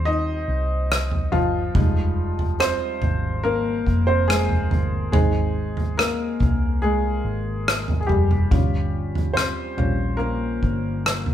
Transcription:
Already playing: fingered electric bass D#2, upright piano G3 C4 D#4 C5
0.05 upright piano D#4 D#5
0.48 fingered electric bass C2
0.92 cross-stick
1.11 floor tom
1.32 fingered electric bass G1, upright piano F3 F4, floor tom
1.74 fingered electric bass F1, upright piano G3 G#3 D#4, kick, floor tom
2.39 floor tom
2.60 upright piano C4 C5, cross-stick
3.01 fingered electric bass G#1, floor tom
3.43 upright piano A#3 A#4
3.86 fingered electric bass F1, kick
4.07 upright piano C4 C5
4.28 upright piano G#3 G#4, cross-stick
4.49 floor tom
4.70 fingered electric bass G1, floor tom
5.12 fingered electric bass G#1, upright piano G#3 C4 D#4 G#4, floor tom
5.77 floor tom
5.97 upright piano A#3 A#4, cross-stick
6.40 fingered electric bass C2, kick, floor tom
6.82 upright piano G#3 G#4
7.25 fingered electric bass G#1
7.68 cross-stick
7.88 floor tom
8.00 upright piano G#4
8.07 fingered electric bass F1, upright piano G3 G4, floor tom
8.31 floor tom
8.50 fingered electric bass G1, upright piano G3 C#4 F4, kick, floor tom
9.15 floor tom
9.34 upright piano C4 C5, cross-stick
9.77 fingered electric bass A#1, upright piano G3 C#4 F4, floor tom
10.17 upright piano A#3 A#4
10.62 fingered electric bass G1, kick
11.06 cross-stick
11.26 floor tom

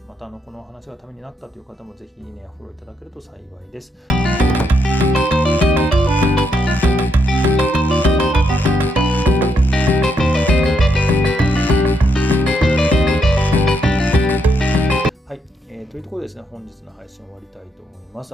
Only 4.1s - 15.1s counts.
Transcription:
4.10 fingered electric bass B1, clarinet B3, clean electric guitar G4, bombo rim, high timbale
4.24 clarinet G#3, clean electric guitar F4
4.39 fingered electric bass B1, clarinet B3, nylon-string guitar B3 D4 G4, clean electric guitar G4, bombo low, bombo rim, low conga, high timbale, low timbale, short guiro
4.50 low conga
4.55 bombo rim, high timbale, short guiro
4.60 low conga
4.70 fingered electric bass C2, bombo low, bombo rim, high conga, high timbale, long guiro
4.85 clarinet C4, clean electric guitar G4
5.00 nylon-string guitar C4 D#4 G4, bombo rim, high conga, high timbale, short guiro
5.15 clarinet D#4, clean electric guitar C5, bombo rim, high timbale, short guiro
5.30 fingered electric bass D#2, clarinet D#4, clean electric guitar C5, bombo rim, high conga, high timbale, long guiro
5.45 clarinet F4, clean electric guitar D5
5.60 fingered electric bass D#2, nylon-string guitar C4 D#4 G4, clarinet G4, clean electric guitar D#5, bombo low, bombo rim, high conga, high timbale, short guiro
5.76 clarinet D#4, clean electric guitar C5, bombo rim, high timbale, short guiro
5.91 fingered electric bass G1, clarinet F4, clean electric guitar D5, bombo low, bombo rim, high conga, high timbale, long guiro
6.07 clarinet D4, clean electric guitar B4
6.21 nylon-string guitar B3 D4 G4, bombo rim, high conga, high timbale, short guiro
6.37 clarinet D4, clean electric guitar B4, bombo rim, high timbale, short guiro
6.52 fingered electric bass B1, clarinet B3, clean electric guitar G4, bombo rim, high timbale, long guiro
6.67 clarinet G#3, clean electric guitar F4
6.82 fingered electric bass B1, nylon-string guitar B3 D4 G4, clarinet B3, clean electric guitar G4, bombo low, bombo rim, high conga, high timbale, low timbale, short guiro
6.99 bombo rim, high timbale, short guiro
7.14 fingered electric bass C2, bombo low, bombo rim, high conga, high timbale, long guiro
7.28 clarinet C4, clean electric guitar G4
7.44 nylon-string guitar C4 D#4 G4, bombo rim, high conga, high timbale, short guiro
7.59 clarinet D#4, clean electric guitar C5, bombo rim, high timbale, short guiro
7.73 fingered electric bass D#2, clarinet D#4, clean electric guitar C5, bombo rim, high conga, high timbale, long guiro
7.89 clarinet F4, clean electric guitar D5
8.04 fingered electric bass D#2, nylon-string guitar C4 D#4 G4, clarinet G4, clean electric guitar D#5, bombo low, bombo rim, high conga, high timbale, low timbale, short guiro
8.19 clarinet D#4, clean electric guitar C5, bombo rim, high timbale, short guiro
8.33 fingered electric bass G1, clarinet D4, clean electric guitar B4, bombo low, bombo rim, high conga, high timbale, long guiro
8.50 clarinet B3, clean electric guitar G4
8.64 nylon-string guitar B3 D4 G4, clarinet B3, clean electric guitar G4, bombo rim, high conga, high timbale, short guiro
8.80 bombo rim, high timbale, short guiro
8.95 fingered electric bass B1, clarinet D4, clean electric guitar B4, bombo rim, high conga, high timbale, long guiro
9.26 fingered electric bass B1, nylon-string guitar B3 D4 G4, bombo low, bombo rim, high conga, low timbale, short guiro
9.41 bombo rim, low timbale, short guiro
9.56 fingered electric bass C2, bombo low, bombo rim, high conga, long guiro
9.73 clean electric guitar D#4 G4
9.87 nylon-string guitar C4 D#4 G4, bombo rim, high conga, short guiro
10.02 clean electric guitar G#4 C5, bombo rim, short guiro
10.17 fingered electric bass D#2, clean electric guitar G4 C5, bombo rim, high conga, low conga, long guiro
10.34 clean electric guitar B4 D5
10.48 fingered electric bass D#2, nylon-string guitar C4 D#4 G4, clean electric guitar C5 D#5, bombo low, bombo rim, high conga, short guiro
10.63 clean electric guitar G#4 C5, bombo rim, short guiro
10.78 fingered electric bass G1, clean electric guitar B4 D5, bombo low, bombo rim, high conga, long guiro
10.95 clean electric guitar G4 B4
11.08 nylon-string guitar B3 D4 G4, bombo rim, high conga, short guiro
11.25 clean electric guitar G4 B4, bombo rim, short guiro
11.39 fingered electric bass B1, clean electric guitar D4 G4, bombo rim, high conga, low conga, long guiro
11.56 clean electric guitar D4 F4
11.68 fingered electric bass B1, nylon-string guitar B3 D4 G4, clean electric guitar D4 G4, bombo low, bombo rim, high conga, low conga, short guiro
11.85 bombo rim, short guiro
12.00 fingered electric bass C2, bombo low, bombo rim, high conga, low conga, long guiro
12.15 clean electric guitar D#4 G4
12.29 nylon-string guitar C4 D#4 G4, bombo rim, high conga, short guiro
12.46 clean electric guitar G#4 C5, bombo rim, short guiro
12.61 fingered electric bass D#2, clean electric guitar G4 C5, bombo rim, high conga, low conga, long guiro
12.77 clean electric guitar B4 D5
12.91 fingered electric bass D#2, nylon-string guitar C4 D#4 G4, clean electric guitar C5 D#5, bombo low, bombo rim, high conga, low conga, short guiro
13.07 clean electric guitar G#4 C5, bombo rim, short guiro
13.22 fingered electric bass G1, clean electric guitar B4 D5, bombo low, bombo rim, high conga, long guiro
13.37 clean electric guitar G4 B4
13.52 nylon-string guitar B3 D4 G4, bombo rim, high conga, short guiro
13.67 clean electric guitar G4 B4, bombo rim, short guiro
13.83 fingered electric bass B1, clean electric guitar D4 G4, bombo rim, high conga, low conga, long guiro
14.00 clean electric guitar D4 F4
14.13 fingered electric bass B1, nylon-string guitar B3 D4 G4, clean electric guitar D4 G4, bombo low, bombo rim, high conga, low conga, short guiro
14.29 bombo rim, short guiro
14.44 fingered electric bass C2, bombo low, bombo rim, cowbell, high conga, long guiro
14.61 clean electric guitar D#4 G4
14.74 nylon-string guitar C4 D#4 G4, bombo rim, high conga, short guiro
14.90 clean electric guitar G#4 C5, bombo rim, short guiro
15.05 fingered electric bass D#2, clean electric guitar G4 C5, bombo rim, cowbell, high conga, low conga, long guiro

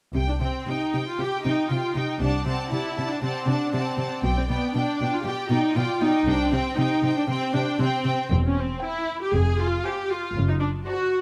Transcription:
0.14 double bass section C2, cello section C3, violin section G5
0.29 viola section D4
0.40 cello section C3, viola section C4, violin section G5
0.66 cello section C3, viola section D#4, violin section G5
0.93 cello section C3, violin section G5
1.08 viola section F4
1.19 cello section C3, viola section G4, violin section G5
1.44 cello section C3, viola section D#4, violin section G5
1.69 cello section C3, viola section F4, violin section G5
1.94 cello section C3, viola section D#4, violin section G5
2.21 double bass section C2, cello section C3, viola section D4, violin section D5 F#5 A5
2.46 cello section C3, viola section C4, violin section D5 F#5 A5
2.72 cello section C3, viola section E4, violin section D5 F#5 A5
2.97 cello section C3, violin section D5 F#5 A5
3.10 viola section D4
3.22 cello section C3, viola section C4, violin section D5 F#5 A5
3.46 cello section C3, viola section D4, violin section D5 F#5 A5
3.73 cello section C3, viola section C4, violin section D5 F#5 A5
3.97 cello section C3, violin section D5 F#5 A5
4.23 double bass section B1, cello section B2, violin section D5 G5
4.37 viola section C4
4.49 cello section B2, viola section B3, violin section D5 G5
4.74 cello section B2, viola section D4, violin section D5 G5
5.00 cello section B2, violin section D5 G5
5.14 viola section F4
5.24 cello section B2, viola section G4, violin section D5 G5
5.49 cello section B2, viola section D#4, violin section D5 G5
5.75 cello section B2, viola section F4, violin section D5 G5
6.01 cello section B2, viola section D#4, violin section D5 G5
6.26 double bass section C2, cello section C3, viola section D4, violin section C5 G5
6.51 cello section C3, viola section C4, violin section C5 G5
6.77 cello section C3, viola section D#4, violin section C5 G5
7.02 cello section C3, violin section C5 G5
7.17 viola section D4
7.28 cello section C3, viola section C4, violin section C5 G5
7.54 cello section C3, viola section D4, violin section C5 G5
7.79 cello section C3, viola section C4, violin section C5 G5
8.04 cello section C3, violin section C5 G5
8.31 double bass section E1, cello section E2
8.45 viola section C#4
8.57 viola section C4
8.80 viola section E4, violin section C5 G5
9.22 viola section G4
9.33 double bass section F1, cello section F2, viola section G#4
9.60 viola section F4
9.84 viola section G4, violin section C5 F5 G#5
10.11 viola section F4
10.36 double bass section F#1, cello section F#2
10.50 viola section D#4
10.60 viola section D4
10.87 viola section F#4, violin section C5 D5 A5

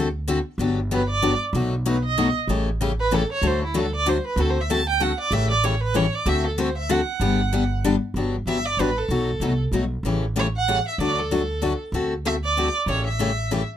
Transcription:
Already playing: upright bass D2
0.28 steel-string acoustic guitar D3 A3 C4 F#4 A4
0.58 upright bass G1, steel-string acoustic guitar D3 F#3 B3 D4 G4
0.91 steel-string acoustic guitar D3 F#3 B3 D4 G4, violin B4
1.10 violin D5
1.22 steel-string acoustic guitar D3 F#3 B3 D4 G4
1.53 upright bass B1, steel-string acoustic guitar B2 F#3 A3 D#4 F#4
1.86 steel-string acoustic guitar B2 F#3 A3 D#4 F#4, violin B4
2.05 violin D#5
2.18 steel-string acoustic guitar B2 F#3 A3 D#4 F#4
2.47 upright bass A1, steel-string acoustic guitar C#3 E3 A3 C#4 G4
2.81 steel-string acoustic guitar C#3 E3 A3 C#4 G4
3.00 violin B4
3.11 steel-string acoustic guitar C#3 E3 A3 C#4 G4, violin A4
3.33 violin C#5
3.42 upright bass D2, steel-string acoustic guitar D3 F#3 A3 D4 F#4
3.47 violin C5
3.64 violin E4
3.74 steel-string acoustic guitar D3 F#3 A3 D4 F#4, violin A4
3.96 violin D5
4.06 steel-string acoustic guitar D3 F#3 A3 D4 F#4, violin C5
4.27 violin B4
4.36 upright bass D2, steel-string acoustic guitar D3 A3 C4 F#4 A4
4.41 violin A4
4.50 violin C5
4.61 violin E5
4.70 steel-string acoustic guitar D3 A3 C4 F#4 A4, violin A5
4.89 violin G5
5.00 steel-string acoustic guitar D3 A3 C4 F#4 A4, violin F#5
5.20 violin D5
5.31 upright bass A1, steel-string acoustic guitar C#3 E3 A3 C#4 G4, violin E5
5.51 violin D5
5.64 steel-string acoustic guitar C#3 E3 A3 C#4 G4, violin C#5
5.83 violin B4
5.94 steel-string acoustic guitar C#3 E3 A3 C#4 G4, violin C#5
6.15 violin D5
6.26 upright bass D2, steel-string acoustic guitar D3 A3 C4 F#4 A4, violin E5
6.47 violin A4
6.58 steel-string acoustic guitar D3 A3 C4 F#4 A4, violin C5
6.78 violin E5
6.89 steel-string acoustic guitar D3 A3 C4 F#4 A4, violin F#5
7.20 upright bass G1, steel-string acoustic guitar D3 G3 B3 D4 G4
7.53 steel-string acoustic guitar D3 G3 B3 D4 G4
7.84 steel-string acoustic guitar D3 G3 B3 D4 G4
8.14 upright bass G1, steel-string acoustic guitar D3 F#3 B3 D4 G4
8.46 upright bass G1, steel-string acoustic guitar D3 F#3 B3 D4 G4, violin E5
8.66 violin D5
8.77 upright bass A1, steel-string acoustic guitar D3 F#3 B3 D4 G4, violin B4
8.98 violin A4
9.09 upright bass B1, steel-string acoustic guitar B2 F#3 A3 D#4 F#4
9.40 upright bass C2, steel-string acoustic guitar B2 F#3 A3 D#4 F#4
9.72 upright bass B1, steel-string acoustic guitar B2 F#3 A3 D#4 F#4
10.03 upright bass A1, steel-string acoustic guitar C#3 E3 A3 C#4 G4
10.36 steel-string acoustic guitar C#3 E3 A3 C#4 G4, violin C#5
10.57 violin F#5
10.68 steel-string acoustic guitar C#3 E3 A3 C#4 G4
10.88 violin E5
10.98 upright bass D2, steel-string acoustic guitar D3 F#3 A3 D4 F#4, violin D5
11.19 violin A4
11.31 steel-string acoustic guitar D3 F#3 A3 D4 F#4
11.62 steel-string acoustic guitar D3 F#3 A3 D4 F#4
11.92 upright bass D2, steel-string acoustic guitar D3 A3 C4 F#4 A4
12.25 steel-string acoustic guitar D3 A3 C4 F#4 A4, violin E5
12.44 violin D5
12.57 steel-string acoustic guitar D3 A3 C4 F#4 A4
12.86 upright bass A1, steel-string acoustic guitar C#3 E3 A3 C#4 G4, violin C#5
13.07 violin E5
13.19 steel-string acoustic guitar C#3 E3 A3 C#4 G4
13.51 steel-string acoustic guitar C#3 E3 A3 C#4 G4

